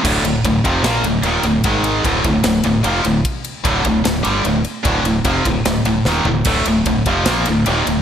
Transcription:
<<
  \new Staff \with { instrumentName = "Distorted electric guitar" } { \clef bass \time 4/4 \key d \phrygian \tempo 4 = 149 <d, a, d>8 <d, a,>8 <d, a,>8 <f, c f>8 <bes, f bes>8 <d, a,>8 <ees, bes, ees>8 <d, a,>8 | <gis, dis gis>4 <d, a, d>8 <d, a,>8 <d, a,>8 <d, a,>8 <f, c f>8 <d, a,>8 | r4 <d, a, d>8 <d, a,>8 <d, a,>8 <g, d g>8 <d, a,>8 r8 | <d, a, d>8 <d, a,>8 <f, c f>8 <d, a,>8 <d, a,>8 <d, a,>8 <ees, bes, ees>8 <d, a,>8 |
<d, a, d>8 <d, a,>8 <d, a,>8 <f, c f>8 <bes, f bes>8 <d, a,>8 <ees, bes, ees>8 <d, a,>8 | }
  \new Staff \with { instrumentName = "Fingered electric bass" } { \clef bass \time 4/4 \key d \phrygian d,,8 d,,8 d,,8 f,,8 bes,,8 d,,8 ees,,8 d,,8 | gis,,4 d,,8 d,,8 d,,8 d,,8 f,,8 d,,8 | r4 d,,8 d,,8 d,,8 g,,8 d,,8 r8 | d,,8 d,,8 f,,8 d,,8 d,,8 d,,8 ees,,8 d,,8 |
d,,8 d,,8 d,,8 f,,8 bes,,8 d,,8 ees,,8 d,,8 | }
  \new DrumStaff \with { instrumentName = "Drums" } \drummode { \time 4/4 <cymc bd>8 cymr8 <bd cymr>8 <bd cymr>8 <cymr sn>8 cymr8 cymr8 cymr8 | <bd cymr>8 cymr8 <bd cymr>8 <bd cymr>8 <cymr sn>8 cymr8 cymr8 cymr8 | <bd cymr>8 cymr8 <bd cymr>8 <bd cymr>8 <cymr sn>8 cymr8 cymr8 cymr8 | <bd cymr>8 cymr8 <bd cymr>8 <bd cymr>8 <cymr sn>8 cymr8 sn8 tomfh8 |
<cymc bd cymr>8 cymr8 <bd cymr>8 <bd cymr>8 <cymr sn>8 cymr8 cymr8 cymr8 | }
>>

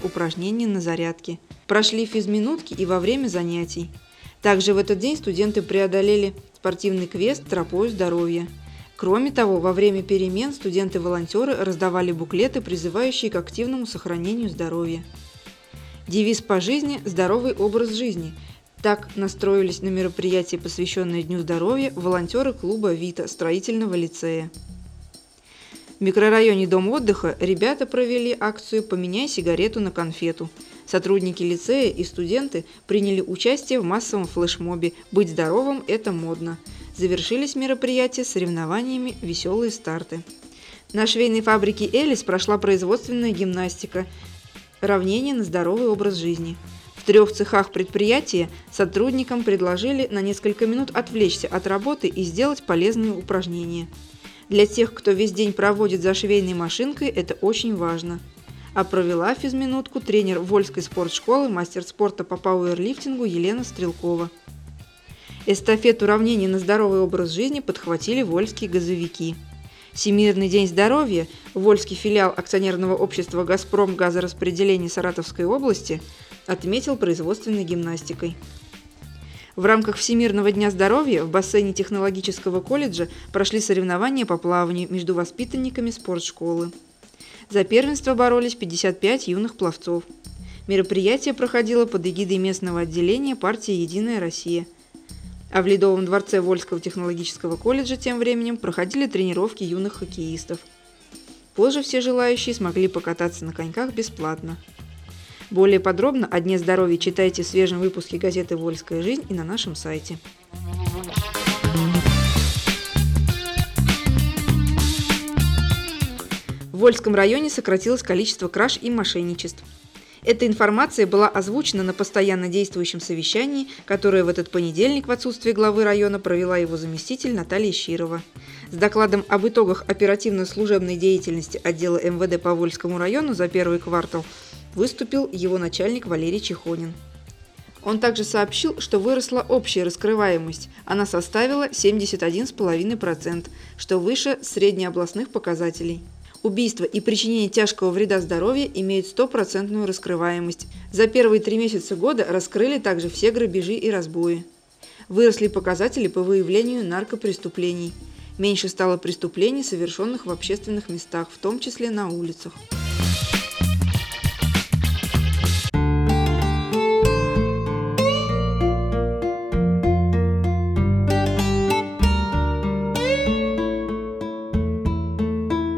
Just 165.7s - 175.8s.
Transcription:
<<
  \new Staff \with { instrumentName = "Twelve-string acoustic guitar" } { \time 4/4 \key d \minor \tempo 4 = 96 r8 g'16 f'16 g'8 a'8 c''4. d''8~ | d''2.~ d''8 r8 | r8 g'16 f'16 g'8 a'8 bes'4. cis''8~ | cis''2.~ cis''8 r8 | }
  \new Staff \with { instrumentName = "Nylon-string guitar" } { \time 4/4 \key d \minor d8 a8 d8 a8 d8 a8 d8 a8 | bes8 f'8 bes8 f'8 bes8 f'8 bes8 f'8 | g8 d'8 g8 d'8 g8 d'8 g8 d'8 | a8 e'8 a8 e'8 a8 e'8 a8 e'8 | }
  \new Staff \with { instrumentName = "Upright bass" } { \clef bass \time 4/4 \key d \minor d,2 a,,8 a,,4. | bes,,2 f,8 f,4. | g,,2 d,8 d,4. | a,,2 e,8 e,4. | }
>>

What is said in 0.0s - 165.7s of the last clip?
упражнения на зарядке. Прошли физминутки и во время занятий. Также в этот день студенты преодолели спортивный квест «Тропою здоровья». Кроме того, во время перемен студенты-волонтеры раздавали буклеты, призывающие к активному сохранению здоровья. Девиз по жизни– здоровый образ жизни. Так настроились на мероприятие, посвященное Дню здоровья, волонтеры клуба «Вита» строительного лицея. В микрорайоне Дом отдыха ребята провели акцию «Поменяй сигарету на конфету». Сотрудники лицея и студенты приняли участие в массовом флешмобе «Быть здоровым– это модно». Завершились мероприятия соревнованиями «Веселые старты». На швейной фабрике «Элис» прошла производственная гимнастика, равнение на здоровый образ жизни. В трех цехах предприятия сотрудникам предложили на несколько минут отвлечься от работы и сделать полезные упражнения– для тех, кто весь день проводит за швейной машинкой, это очень важно. А провела физминутку тренер Вольской спортшколы, мастер спорта по пауэрлифтингу Елена Стрелкова. Эстафету уравнений на здоровый образ жизни подхватили вольские газовики. Всемирный день здоровья, Вольский филиал акционерного общества «Газпром» газораспределения Саратовской области отметил производственной гимнастикой. В рамках Всемирного дня здоровья в бассейне технологического колледжа прошли соревнования по плаванию между воспитанниками спортшколы. За первенство боролись 55 юных пловцов. Мероприятие проходило под эгидой местного отделения партии «Единая Россия». А в Ледовом дворце Вольского технологического колледжа тем временем проходили тренировки юных хоккеистов. Позже все желающие смогли покататься на коньках бесплатно. Более подробно о Дне здоровья читайте в свежем выпуске газеты «Вольская жизнь» и на нашем сайте. В Вольском районе сократилось количество краж и мошенничеств. Эта информация была озвучена на постоянно действующем совещании, которое в этот понедельник в отсутствие главы района провела его заместитель Наталья Щирова. С докладом об итогах оперативно-служебной деятельности отдела МВД по Вольскому району за первый квартал выступил его начальник Валерий Чехонин. Он также сообщил, что выросла общая раскрываемость. Она составила 71,5%, что выше среднеобластных показателей. Убийство и причинение тяжкого вреда здоровью имеют стопроцентную раскрываемость. За первые три месяца года раскрыли также все грабежи и разбои. Выросли показатели по выявлению наркопреступлений. Меньше стало преступлений, совершенных в общественных местах, в том числе на улицах.